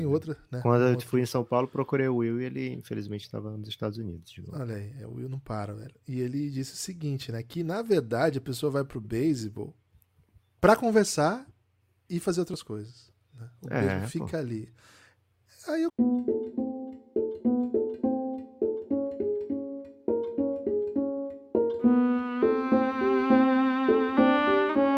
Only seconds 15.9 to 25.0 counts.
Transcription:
15.99 felt piano B3
16.28 felt piano A4
16.57 felt piano C4
17.16 felt piano A4
17.45 felt piano B3
17.74 felt piano A4
18.03 felt piano C4
18.62 felt piano A4
18.90 felt piano C#4
19.20 felt piano G#4
19.50 felt piano C#4
20.08 felt piano A#4
20.38 felt piano C#4
20.66 felt piano G#4
20.96 felt piano C#4
21.55 felt piano A#4
21.83 viola B3, felt piano B3
22.42 viola C4, felt piano A4
22.72 felt piano C4
23.01 felt piano G4
23.30 felt piano C4
23.88 felt piano A4
24.17 felt piano C4, viola D4
24.47 felt piano G4
24.69 viola D#4
24.75 viola C#4, felt piano C#4

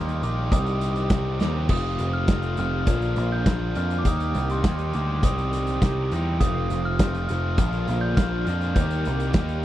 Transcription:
Already playing: picked electric bass D#2, overdriven electric guitar D#3 G3 A#3 D#4 G4, glockenspiel C6
0.09 closed hi-hat
0.22 picked electric bass A#1, overdriven electric guitar D#3 G3 A#3 D#4 G4, glockenspiel D6, closed hi-hat
0.51 picked electric bass C2, overdriven electric guitar C3 D#3 G3 C4 D#4 G4, glockenspiel D#6, kick, closed hi-hat
0.67 closed hi-hat
0.81 closed hi-hat
0.96 closed hi-hat
1.10 picked electric bass C2, overdriven electric guitar C3 D#3 G3 C4 D#4 G4, kick, snare, closed hi-hat
1.39 picked electric bass D#2, overdriven electric guitar C3 D#3 G3 C4 D#4 G4, snare, closed hi-hat
1.69 picked electric bass F1, overdriven electric guitar F2 C3 F3 A3 C4 F4, glockenspiel D#6, kick, crash
1.99 picked electric bass F1, closed hi-hat
2.13 glockenspiel F6
2.28 picked electric bass F1, overdriven electric guitar F2 C3 F3 A3 C4 F4, kick, snare, closed hi-hat
2.42 closed hi-hat
2.57 picked electric bass F1, overdriven electric guitar F2 C3 F3 A3 C4 F4, glockenspiel F6, closed hi-hat
2.87 picked electric bass A#1, overdriven electric guitar A#2 D3 F3 A#3 D4 F4, kick, closed hi-hat
3.02 closed hi-hat
3.16 picked electric bass A#1, closed hi-hat
3.32 glockenspiel G6
3.46 picked electric bass A#1, overdriven electric guitar A#2 D3 F3 A#3 D4 F4, kick, snare, closed hi-hat
3.75 picked electric bass F2, overdriven electric guitar A#2 D3 F3 A#3 D4 F4, glockenspiel F6, closed hi-hat
3.90 closed hi-hat
3.99 glockenspiel D6
4.05 picked electric bass D#2, overdriven electric guitar D#3 G3 A#3 D#4 G4, glockenspiel D#6, kick, closed hi-hat
4.20 closed hi-hat
4.35 picked electric bass C2, closed hi-hat
4.50 glockenspiel C6, closed hi-hat
4.64 picked electric bass D#2, overdriven electric guitar D#3 G3 A#3 D#4 G4, kick, snare, closed hi-hat
4.79 closed hi-hat
4.93 picked electric bass D2, overdriven electric guitar D#3 G3 A#3 D#4 G4, glockenspiel D6, closed hi-hat
5.23 picked electric bass C2, overdriven electric guitar C3 D#3 G3 C4 D#4 G4, glockenspiel D#6, kick, closed hi-hat
5.38 closed hi-hat
5.53 closed hi-hat
5.67 closed hi-hat
5.82 picked electric bass C2, overdriven electric guitar C3 D#3 G3 C4 D#4 G4, kick, snare, closed hi-hat
6.12 picked electric bass E2, overdriven electric guitar C3 D#3 G3 C4 D#4 G4, closed hi-hat
6.40 picked electric bass F1, overdriven electric guitar F2 C3 F3 A3 C4 F4, glockenspiel D#6, kick, closed hi-hat
6.70 picked electric bass F1, closed hi-hat
6.85 glockenspiel F6
6.99 picked electric bass F1, overdriven electric guitar F2 C3 F3 A3 C4 F4, kick, snare, closed hi-hat
7.15 closed hi-hat
7.28 picked electric bass F1, overdriven electric guitar F2 C3 F3 A3 C4 F4, glockenspiel F6, closed hi-hat
7.58 picked electric bass A#1, overdriven electric guitar A#2 D3 F3 A#3 D4 F4, kick, closed hi-hat
7.73 closed hi-hat
7.88 picked electric bass A#1, closed hi-hat
8.01 glockenspiel G6
8.16 picked electric bass A#1, overdriven electric guitar A#2 D3 F3 A#3 D4 F4, glockenspiel F6, kick, snare, closed hi-hat
8.45 picked electric bass F2, overdriven electric guitar A#2 D3 F3 A#3 D4 F4, glockenspiel F6, closed hi-hat
8.61 closed hi-hat
8.75 picked electric bass D#2, overdriven electric guitar D#3 G3 A#3 D#4 G4, glockenspiel G6, kick, closed hi-hat
8.91 closed hi-hat
9.05 picked electric bass C2, closed hi-hat
9.20 closed hi-hat
9.33 picked electric bass D#2, overdriven electric guitar D#3 G3 A#3 D#4 G4, kick, snare, closed hi-hat
9.49 closed hi-hat

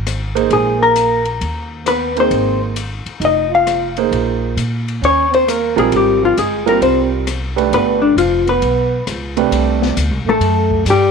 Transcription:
Already playing: upright bass G#1
0.07 cross-stick, hi-hat pedal, ride
0.35 upright piano A#3 D#4 G#4 C5, ride
0.50 upright bass A#1, trombone G#3, hollow-body jazz guitar G#4, ride
0.79 trombone A#3, hollow-body jazz guitar A#4
0.96 hi-hat pedal, ride
1.25 ride
1.41 upright bass D#2, ride
1.85 trombone B3, hollow-body jazz guitar B4, cross-stick, hi-hat pedal, ride
2.15 upright piano A#3 D#4 G#4 C5, trombone C4, ride
2.20 hollow-body jazz guitar C5
2.31 upright bass G#1, ride
2.76 hi-hat pedal, ride
3.06 muted upright bass stroke, ride
3.20 upright bass F1, trombone D#4, ride
3.25 hollow-body jazz guitar D#5
3.50 trombone F4
3.55 hollow-body jazz guitar F5
3.67 cross-stick, hi-hat pedal, ride
3.97 upright piano A#3 D#4 G#4 C5, ride
4.11 upright bass A#1, ride
4.56 upright bass A#2, hi-hat pedal, ride
4.88 ride
5.02 upright bass D#2, trombone C#4, hollow-body jazz guitar C#5, ride
5.30 trombone C4, ride
5.35 hollow-body jazz guitar C5
5.47 trombone A#3, hollow-body jazz guitar A#4, cross-stick, hi-hat pedal, ride
5.76 upright bass A#1, upright piano G3 C4 F4 A#4, trombone G#3, hollow-body jazz guitar G#4, ride
5.92 upright bass G#1, trombone G3, ride
5.97 hollow-body jazz guitar G4
6.21 trombone F3, hollow-body jazz guitar F4
6.36 upright bass G1, trombone G#3, hollow-body jazz guitar G#4, hi-hat pedal, ride
6.66 upright piano G3 C4 F4 A#4, trombone A#3, hollow-body jazz guitar A#4, ride
6.81 upright bass C2, trombone C4, hollow-body jazz guitar C5, ride
7.27 cross-stick, hi-hat pedal, ride
7.56 upright piano A3 D4 G4 B4, ride
7.71 upright bass G1, trombone B3, hollow-body jazz guitar B4, ride
8.02 trombone D3, hollow-body jazz guitar D4
8.17 upright bass F1, trombone F3, hollow-body jazz guitar F4, hi-hat pedal, ride
8.46 trombone B3, hollow-body jazz guitar B4, ride
8.62 upright bass B1, ride
9.07 upright bass C#2, cross-stick, hi-hat pedal, ride
9.37 upright piano C3 A3 D4 G4 B4, ride
9.51 upright bass C2, ride
9.82 snare
9.97 upright bass D2, hi-hat pedal, ride
10.11 upright bass C2
10.25 upright bass A1, trombone A3
10.29 hollow-body jazz guitar A3 A4
10.40 upright bass F#2, ride
10.71 kick
10.85 upright bass G2, trombone G3, hi-hat pedal, ride
10.90 hollow-body jazz guitar G3 G4

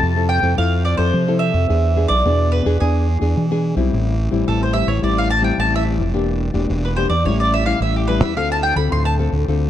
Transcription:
Already playing: nylon-string guitar C4 E4 A4, mandolin A5
0.03 fingered electric bass F2, nylon-string guitar C3
0.16 nylon-string guitar C4 E4 A4
0.29 mandolin G5
0.42 fingered electric bass F2, nylon-string guitar C4 E4 A4
0.56 fingered electric bass F2, nylon-string guitar F3 C4 E4 A4, mandolin F5
0.85 mandolin D5
0.97 fingered electric bass F2, nylon-string guitar C4 E4 A4, mandolin C5
1.14 nylon-string guitar C3, fingered electric bass F3
1.28 nylon-string guitar C4 E4 A4
1.39 mandolin E5
1.54 fingered electric bass F2
1.69 fingered electric bass E2, nylon-string guitar E3 B3 D4 G#4
1.96 nylon-string guitar B3 D4 G#4
2.08 fingered electric bass B1, mandolin D5
2.25 fingered electric bass E2, nylon-string guitar B2 B3 D4 G#4
2.52 mandolin B4
2.65 fingered electric bass E2, nylon-string guitar B3 D4 G#4
2.80 fingered electric bass E2, nylon-string guitar E3 B3 D4 G#4, mandolin G#4
3.21 fingered electric bass E2, nylon-string guitar B3 D4 G#4
3.36 nylon-string guitar B2, fingered electric bass E3
3.51 nylon-string guitar B3 D4 G#4
3.76 fingered electric bass B1, nylon-string guitar G3 C4 E4
3.92 fingered electric bass A1, nylon-string guitar A2
4.31 fingered electric bass A1, nylon-string guitar G3 C4 E4
4.47 fingered electric bass A1, nylon-string guitar E3, mandolin A4
4.63 mandolin C5
4.73 nylon-string guitar G3 C4 E4, mandolin E5
4.87 fingered electric bass A1, mandolin C#5
5.02 fingered electric bass A1, nylon-string guitar A2 G3 C4 E4, mandolin D5
5.18 mandolin F5
5.31 mandolin A5
5.42 nylon-string guitar G3 C4 E4, mandolin G5
5.57 fingered electric bass A1, nylon-string guitar E3, mandolin A5
5.76 mandolin E5
5.84 nylon-string guitar G3 C4 E4
5.98 fingered electric bass F1
6.14 fingered electric bass E1, nylon-string guitar E3 A#3 D4 G4
6.53 fingered electric bass E1, nylon-string guitar A#3 D4 G4
6.69 fingered electric bass E1, nylon-string guitar E3
6.85 mandolin B4
6.96 nylon-string guitar A#3 D4 G4, mandolin C5
7.10 fingered electric bass E2, mandolin D5
7.25 fingered electric bass A1, nylon-string guitar A2 G3 C#4 E4, mandolin C#5
7.40 mandolin D5
7.54 mandolin E5
7.66 nylon-string guitar G3 C#4 E4, mandolin F5
7.80 fingered electric bass A1, nylon-string guitar E3, mandolin E5
7.96 mandolin G4
8.08 nylon-string guitar G3 C#4 E4, mandolin B4
8.21 fingered electric bass E2, mandolin E5
8.36 fingered electric bass D2, nylon-string guitar D3 C4 F4 A4, mandolin F5
8.52 mandolin A5
8.63 mandolin G5
8.76 fingered electric bass D2, nylon-string guitar C4 F4 A4, mandolin B5
8.92 fingered electric bass D2, nylon-string guitar A2, mandolin C6
9.05 mandolin A5
9.19 nylon-string guitar C4 F4 A4
9.32 fingered electric bass D2
9.48 fingered electric bass D2, nylon-string guitar D3 C4 F4 A4

